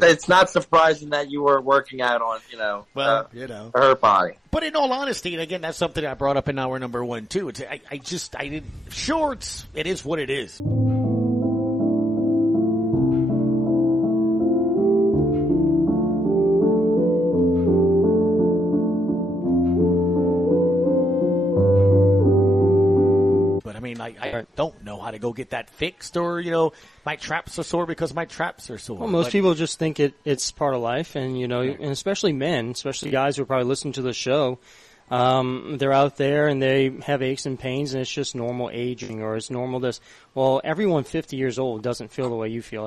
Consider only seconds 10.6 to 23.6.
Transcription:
X:1
M:3/4
L:1/8
Q:1/4=84
K:Am
V:1 name="French horn"
C B, C D E F | E D E2 F G | F E F G A B | A G A2 z2 |
[K:Ddor] F A2 B c2 | B2 G4 |]
V:2 name="Grand piano"
A,,, [A,E] [CE] [A,E] [CE] [A,E] | C,, [A,E] [CE] [A,E] [CE] [A,E] | D,, [F,D] [A,D] [F,D] [A,D] [F,D] | F,, [F,D] [A,D] [F,D] [A,D] [F,D] |
[K:Ddor] F,, [F,D] [CD] [F,D] [CD] [F,D] | G,, [F,D] [B,D] [F,D] [B,D] [F,D] |]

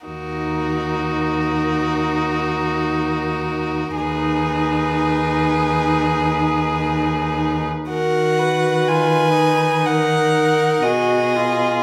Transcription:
X:1
M:4/4
L:1/8
Q:1/4=61
K:Ebm
V:1 name="Violin"
B8 | c8 | g2 a2 g2 e2 |]
V:2 name="Violin"
G8 | A8 | B c3 B2 A2 |]
V:3 name="Viola"
E8 | E8 | G2 F E3 G F |]
V:4 name="Cello" clef=bass
E,,8 | E,,8 | E,6 C,2 |]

